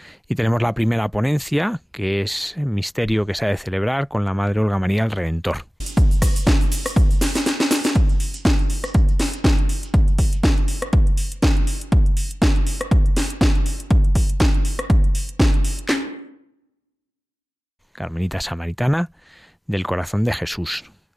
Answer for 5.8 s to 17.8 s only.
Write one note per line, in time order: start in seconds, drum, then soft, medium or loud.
5.86 closed hi-hat medium
5.86 shaker medium
5.86 shaker soft
5.97 kick loud
5.97 closed hi-hat medium
5.97 shaker medium
5.97 shaker soft
6.11 closed hi-hat soft
6.11 shaker soft
6.22 kick medium
6.22 cross-stick medium
6.22 open hi-hat loud
6.22 ride medium
6.22 shaker medium
6.36 closed hi-hat medium
6.36 shaker medium
6.36 shaker soft
6.47 kick loud
6.47 snare loud
6.47 closed hi-hat medium
6.47 shaker medium
6.47 shaker soft
6.61 closed hi-hat soft
6.61 shaker soft
6.72 open hi-hat medium
6.72 ride medium
6.72 shaker medium
6.86 cross-stick medium
6.86 closed hi-hat medium
6.86 shaker medium
6.86 shaker soft
6.96 kick loud
6.96 closed hi-hat medium
6.96 shaker medium
6.96 shaker soft
7.11 closed hi-hat soft
7.11 shaker soft
7.21 snare medium
7.21 open hi-hat loud
7.21 ride medium
7.21 shaker medium
7.35 snare medium
7.35 closed hi-hat medium
7.35 shaker medium
7.35 shaker soft
7.46 snare medium
7.46 closed hi-hat medium
7.46 shaker medium
7.46 shaker soft
7.60 snare medium
7.60 closed hi-hat soft
7.60 shaker soft
7.71 snare loud
7.71 open hi-hat medium
7.71 ride medium
7.71 shaker medium
7.84 snare medium
7.84 closed hi-hat medium
7.84 shaker medium
7.84 shaker soft
7.95 kick loud
7.95 closed hi-hat medium
7.95 shaker medium
8.09 closed hi-hat soft
8.09 shaker soft
8.20 open hi-hat loud
8.34 closed hi-hat medium
8.34 shaker medium
8.45 kick loud
8.45 snare loud
8.45 closed hi-hat medium
8.45 shaker medium
8.59 closed hi-hat soft
8.59 shaker soft
8.70 open hi-hat medium
8.84 cross-stick medium
8.84 closed hi-hat medium
8.84 shaker medium
8.94 kick loud
8.94 closed hi-hat medium
9.09 closed hi-hat soft
9.09 shaker soft
9.19 snare medium
9.19 open hi-hat loud
9.34 closed hi-hat medium
9.34 shaker medium
9.44 kick loud
9.44 snare loud
9.44 closed hi-hat medium
9.58 closed hi-hat soft
9.58 shaker soft
9.69 open hi-hat medium
9.83 closed hi-hat medium
9.83 shaker medium
9.94 kick loud
9.94 closed hi-hat soft
9.94 shaker medium
10.08 closed hi-hat soft
10.08 shaker soft
10.18 kick medium
10.18 open hi-hat loud
10.33 closed hi-hat medium
10.33 shaker medium
10.43 kick loud
10.43 snare loud
10.43 closed hi-hat medium
10.57 closed hi-hat soft
10.57 shaker soft
10.68 open hi-hat medium
10.82 cross-stick medium
10.82 closed hi-hat medium
10.82 shaker medium
10.93 kick loud
10.93 closed hi-hat medium
11.07 closed hi-hat soft
11.07 shaker soft
11.17 open hi-hat loud
11.32 closed hi-hat medium
11.32 shaker medium
11.42 kick loud
11.42 snare loud
11.42 closed hi-hat soft
11.57 closed hi-hat soft
11.67 open hi-hat loud
11.81 closed hi-hat soft
11.81 shaker medium
11.92 kick loud
11.92 closed hi-hat soft
12.06 closed hi-hat soft
12.06 shaker soft
12.17 open hi-hat loud
12.31 closed hi-hat soft
12.31 shaker medium
12.42 kick loud
12.42 snare loud
12.42 closed hi-hat soft
12.56 closed hi-hat soft
12.67 open hi-hat loud
12.81 cross-stick medium
12.81 closed hi-hat medium
12.91 kick loud
12.91 closed hi-hat soft
13.06 closed hi-hat soft
13.16 snare medium
13.16 open hi-hat loud
13.30 closed hi-hat soft
13.41 kick loud
13.41 snare loud
13.41 closed hi-hat medium
13.55 closed hi-hat soft
13.66 open hi-hat loud
13.80 closed hi-hat soft
13.90 kick loud
13.90 closed hi-hat soft
14.04 closed hi-hat soft
14.15 kick medium
14.15 open hi-hat loud
14.29 closed hi-hat soft
14.40 kick loud
14.40 snare loud
14.40 closed hi-hat soft
14.54 closed hi-hat soft
14.65 open hi-hat loud
14.79 cross-stick medium
14.79 closed hi-hat soft
14.90 kick loud
14.90 closed hi-hat soft
15.04 closed hi-hat soft
15.15 open hi-hat loud
15.29 closed hi-hat soft
15.40 kick loud
15.40 snare loud
15.40 closed hi-hat soft
15.54 closed hi-hat soft
15.64 open hi-hat loud
15.79 closed hi-hat soft
15.89 snare loud
15.89 clap medium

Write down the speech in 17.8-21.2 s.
Carmelita Samaritana del Corazón de Jesús.